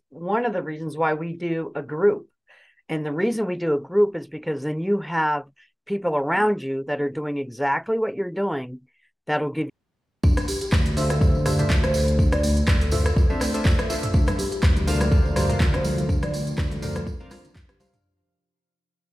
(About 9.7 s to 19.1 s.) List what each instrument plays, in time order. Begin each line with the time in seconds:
10.23 analog synth bass D2, marimba D4, kick, tambourine
10.37 cross-stick, closed hi-hat, tambourine
10.48 marimba G4, open hi-hat, tambourine
10.61 marimba G4, closed hi-hat, tambourine
10.72 analog synth bass D2, kick, cross-stick, clap, tambourine
10.86 closed hi-hat, tambourine
10.97 synth stab D4 F4 A4 C5 E5, marimba A4, open hi-hat, tambourine
11.10 marimba A3, cross-stick, closed hi-hat, tambourine
11.21 synth stab D4 F4 A4 C5 E5, marimba A4, kick, tambourine
11.35 tambourine
11.46 synth stab D4 F4 A4 C5 E5, marimba G4, cross-stick, mid tom, open hi-hat, tambourine
11.59 synth stab D4 F4 A4 C5 E5, closed hi-hat, mid tom, tambourine
11.70 analog synth bass D2, marimba F4, kick, clap, tambourine
11.84 marimba C5, cross-stick, closed hi-hat, tambourine
11.94 marimba A4, open hi-hat, tambourine
12.08 closed hi-hat, tambourine
12.19 marimba D4, kick, tambourine
12.32 marimba D5, cross-stick, closed hi-hat, tambourine
12.43 marimba A3, open hi-hat, tambourine
12.56 closed hi-hat, tambourine
12.67 analog synth bass D2, kick, cross-stick, clap, tambourine
12.81 marimba A4, closed hi-hat, tambourine
12.91 synth stab D4 F4 A4 C5 E5, marimba A4, mid tom, open hi-hat, tambourine
13.05 marimba A4, cross-stick, closed hi-hat, tambourine
13.16 analog synth bass C2, marimba F4, kick, tambourine
13.30 marimba C4, synth stab D4 F4 A4 C5 E5, tambourine
13.41 marimba A3, cross-stick, clap, open hi-hat, tambourine
13.54 synth stab D4 F4 A4 C5 E5, closed hi-hat, tambourine
13.65 marimba F4, kick, clap, tambourine
13.79 marimba A4, cross-stick, closed hi-hat, tambourine
13.90 synth stab D4 F4 A4 C5 E5, open hi-hat, tambourine
14.03 closed hi-hat, mid tom, tambourine
14.13 analog synth bass D2, ambient pad C3 F3 D4 F4, marimba D4, kick, tambourine, muted conga
14.27 cross-stick, closed hi-hat, tambourine, high conga
14.38 marimba G4, open hi-hat, tambourine, muted conga
14.52 marimba G4, closed hi-hat, tambourine
14.62 analog synth bass D2, kick, cross-stick, clap, tambourine, muted conga
14.76 closed hi-hat, tambourine, high conga
14.87 synth stab D4 F4 A#4 C5 F5, marimba A4, open hi-hat, tambourine, muted conga, low conga
15.00 marimba A3, cross-stick, closed hi-hat, tambourine, high conga
15.12 synth stab D4 F4 A#4 C5 F5, marimba A4, kick, tambourine
15.25 tambourine, muted conga
15.36 synth stab D4 F4 A#4 C5 F5, marimba G4, cross-stick, mid tom, open hi-hat, tambourine, high conga
15.49 synth stab D4 F4 A#4 C5 F5, closed hi-hat, mid tom, tambourine, muted conga
15.60 analog synth bass D2, marimba F4, kick, clap, tambourine, low conga
15.74 marimba C5, cross-stick, closed hi-hat, tambourine, muted conga
15.84 marimba A4, open hi-hat, tambourine, high conga
15.98 closed hi-hat, tambourine, high conga
16.09 marimba D4, kick, tambourine, muted conga
16.22 marimba D5, cross-stick, closed hi-hat, tambourine, high conga
16.33 marimba A3, open hi-hat, tambourine, muted conga
16.47 closed hi-hat, tambourine
16.58 analog synth bass D2, kick, cross-stick, clap, tambourine, muted conga
16.71 marimba A4, closed hi-hat, tambourine, high conga
16.82 synth stab D4 F4 A#4 C5 F5, marimba A4, mid tom, open hi-hat, tambourine, muted conga, low conga
16.95 marimba A4, cross-stick, closed hi-hat, tambourine, high conga
17.07 analog synth bass C2, marimba F4, kick, tambourine
17.20 marimba C4, synth stab D4 F4 A#4 C5 F5, tambourine, muted conga
17.31 marimba F4, cross-stick, clap, open hi-hat, tambourine, high conga
17.44 closed hi-hat, tambourine, muted conga, high conga, low conga
17.55 marimba D4, kick, clap, tambourine
17.69 marimba G4, cross-stick, closed hi-hat, tambourine, muted conga
17.80 synth stab D4 F4 A#4 C5 F5, marimba G4, open hi-hat, tambourine, high conga
17.93 marimba D4, closed hi-hat, mid tom, tambourine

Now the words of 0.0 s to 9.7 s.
one of the reasons why we do a group. And the reason we do a group is because then you have people around you that are doing exactly what you're doing that'll give